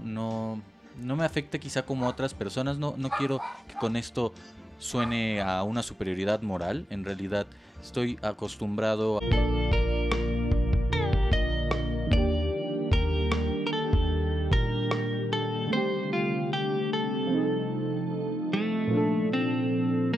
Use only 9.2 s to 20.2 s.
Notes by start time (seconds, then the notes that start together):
Already playing: D3 F3 A#3 F4 A#4
9.27 A#2 A#3
9.32 A#1 D4 A4, kick
9.37 D5
9.72 A#1 A#4, kick
10.12 cross-stick
10.52 A#1, kick
10.73 kick
10.90 F2 A#2 D3 A#3 G4
10.95 A#4
11.13 A#1, kick
11.32 D#5, kick
11.71 cross-stick
12.07 D#3 A#3
12.12 D#2 D#3 G3 D4 G4 D5, kick
12.17 G4
12.92 D#2 A#4, kick
13.32 cross-stick
13.67 A#4
13.73 A4
13.93 D#2, kick
14.52 A#2 A#4, kick
14.91 cross-stick
15.33 A4
15.67 D3 A3
15.72 C3 A3 C4 C5
15.77 G4
16.13 F4
16.53 G4
16.93 A4
17.27 F3 C4
17.32 F3 D#4 A4
17.37 G#4
17.44 A4
18.53 A3
18.87 A#2 F3
18.94 D4 A4
19.33 C4
20.14 A#3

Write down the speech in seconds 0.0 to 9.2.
no, no me afecta quizá como a otras personas, no, no quiero que con esto suene a una superioridad moral, en realidad estoy acostumbrado